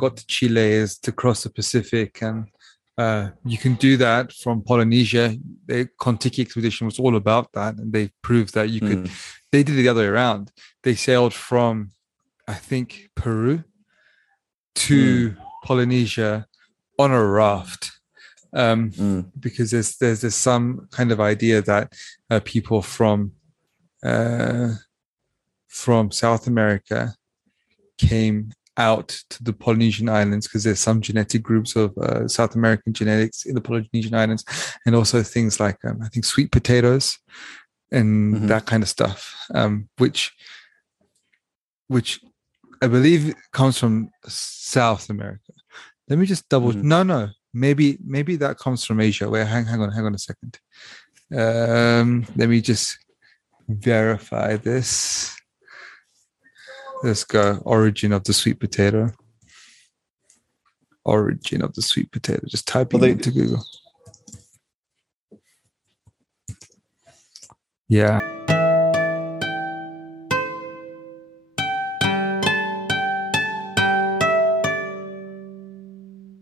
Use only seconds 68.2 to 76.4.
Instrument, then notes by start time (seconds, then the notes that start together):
guzheng
Already playing: E3 D5 E5
68.48 E3 E5
68.94 D5
69.41 G5
70.31 C5
71.58 G5
72.01 G3 G5
72.43 A5 C6
72.90 G5
73.34 A5
73.60 G5
73.77 G3 G5
74.21 E5
74.64 D5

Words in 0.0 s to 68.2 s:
got to Chile is to cross the Pacific, and uh, you can do that from Polynesia. The Kon-Tiki expedition was all about that, and they proved that you could. Mm, They did it the other way around. They sailed from, I think, Peru to Polynesia on a raft. Um, mm, because there's there's there's some kind of idea that uh, people from uh, from South America came out to the Polynesian islands because there's some genetic groups of uh, South American genetics in the Polynesian islands, and also things like um, I think sweet potatoes and Mhm. that kind of stuff, um, which which I believe comes from South America. Let me just double. Mhm. No, no, maybe maybe that comes from Asia. Wait, hang, hang on, hang on a second. Um, let me just verify this. Let's go. Origin of the sweet potato. Origin of the sweet potato. Just type Well, they- into Google. Yeah.